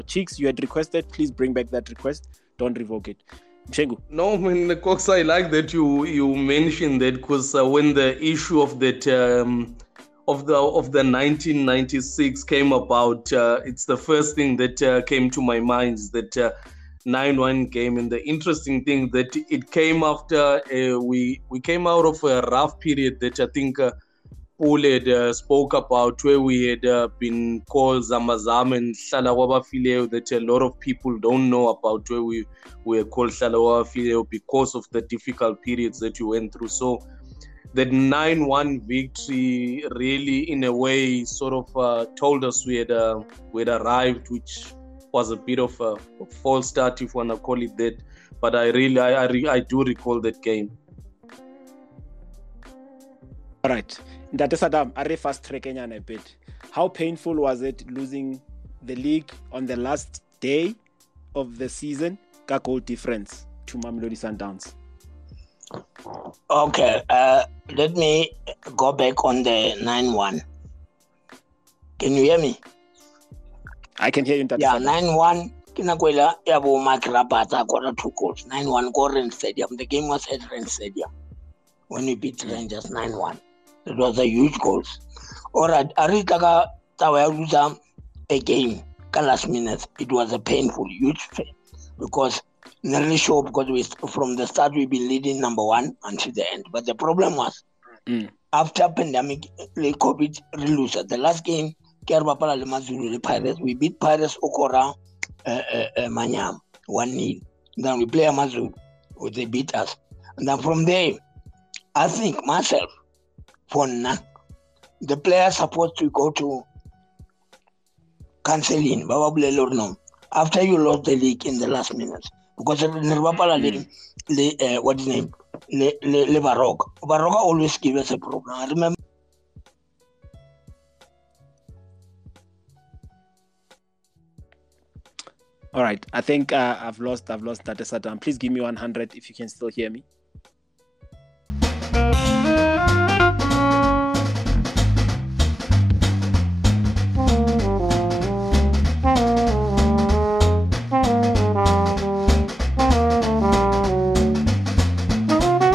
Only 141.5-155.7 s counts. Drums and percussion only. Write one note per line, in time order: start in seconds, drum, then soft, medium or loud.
141.62 snare medium
141.62 hi-hat pedal medium
141.81 snare soft
141.93 brush sweep soft
141.93 snare soft
142.13 kick medium
142.13 crash medium
142.24 hi-hat pedal medium
142.45 snare soft
142.56 brush sweep medium
142.56 snare soft
142.87 snare medium
142.87 hi-hat pedal medium
143.08 snare soft
143.19 brush sweep medium
143.19 snare soft
143.39 snare soft
143.50 snare medium
143.50 hi-hat pedal medium
143.70 snare soft
143.82 brush sweep medium
143.82 snare soft
144.14 snare medium
144.14 hi-hat pedal medium
144.24 snare soft
144.35 snare soft
144.46 brush sweep medium
144.46 snare soft
144.65 snare soft
144.76 snare medium
144.76 hi-hat pedal medium
144.96 snare soft
145.08 brush sweep soft
145.08 snare soft
145.39 snare medium
145.39 hi-hat pedal medium
145.59 snare soft
145.71 brush sweep medium
145.71 snare medium
145.90 kick medium
146.02 snare medium
146.02 hi-hat pedal medium
146.21 snare soft
146.33 brush sweep soft
146.33 snare soft
146.64 snare medium
146.64 hi-hat pedal medium
146.84 kick medium
146.84 snare soft
146.96 brush sweep soft
146.96 snare soft
147.15 kick medium
147.27 snare medium
147.27 hi-hat pedal soft
147.47 snare soft
147.58 brush sweep soft
147.58 snare soft
147.90 snare medium
147.90 hi-hat pedal medium
148.10 snare soft
148.21 brush sweep soft
148.21 snare soft
148.53 snare medium
148.53 hi-hat pedal medium
148.73 snare soft
148.84 brush sweep soft
148.84 snare soft
149.04 kick soft
149.15 snare medium
149.15 hi-hat pedal medium
149.26 snare soft
149.36 snare soft
149.46 brush sweep soft
149.46 snare soft
149.77 snare medium
149.77 hi-hat pedal soft
149.97 snare soft
150.08 brush sweep soft
150.08 snare soft
150.40 snare medium
150.40 hi-hat pedal medium
150.72 brush sweep soft
150.72 snare soft
151.03 snare medium
151.03 hi-hat pedal medium
151.22 snare soft
151.35 brush sweep medium
151.35 snare soft
151.65 snare medium
151.65 hi-hat pedal medium
151.85 snare soft
151.97 brush sweep soft
151.97 snare soft
152.28 snare medium
152.28 hi-hat pedal medium
152.48 snare soft
152.59 brush sweep soft
152.59 snare soft
152.79 snare medium
152.90 snare medium
152.90 hi-hat pedal medium
153.10 snare soft
153.21 brush sweep soft
153.21 snare soft
153.52 snare medium
153.52 hi-hat pedal medium
153.72 snare soft
153.83 brush sweep soft
153.83 snare soft
154.15 snare medium
154.15 hi-hat pedal medium
154.34 snare soft
154.47 brush sweep medium
154.47 snare soft
154.66 snare soft
154.77 snare medium
154.77 hi-hat pedal medium
154.97 snare soft
155.09 brush sweep soft
155.09 snare soft
155.29 snare medium
155.40 snare medium
155.40 hi-hat pedal medium
155.60 snare soft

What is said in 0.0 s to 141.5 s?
Cheeks, you had requested. Please bring back that request don't revoke it. Mshengu. No, man, Cox, I like that you you mentioned that because uh, when the issue of that um, of the of the 1996 came about, uh, it's the first thing that uh, came to my mind is that 9-1 uh, game. And the interesting thing that it came after uh, we we came out of a rough period that I think uh, Paul had uh, spoke about where we had uh, been called Zamazam and Shalawaba Fileo that a lot of people don't know about where we were called Shalawaba Fileo because of the difficult periods that you went through. So that 9-1 victory really in a way sort of uh, told us we had, uh, we had arrived, which was a bit of a, a false start if want to call it that. But I really, I, I, I do recall that game. All right. Ntate Saddam, a re fast track a bit. How painful was it losing the league on the last day of the season ka goal difference to Mamelodi Sundowns. Okay, uh, let me go back on the 9 1. Can you hear me? I can hear you. Ntate Yeah, Sandowns. 9 1. Kinakwela Yabo Mark Rabata got two goals. 9 1 go Rand Stadium. The game was at Rand Stadium when we beat Rangers 9 1. It was a huge goal. All right, Aritaka Tawaya lose a game ka last minute. It was a painful, huge pain because nearly sure because we from the start we've been leading number one until the end. But the problem was Mm. after pandemic, like COVID, re lose at the last game. ke re bapala le Mazulu le Pirates. We beat Pirates Okora uh, uh, uh, Manyam one 0 Then we play Amazulu, they beat us. And then from there, I think myself, for now, the players supposed to go to counseling. Baba bolele hore no. After you lost the league in the last minutes, because ne re bapala le le uh, what's his name le le, le Baroka. Baroka always give us a problem. I remember. All right. I think uh, I've lost. I've lost Ntate Saddam. Please give me 100 if you can still hear me.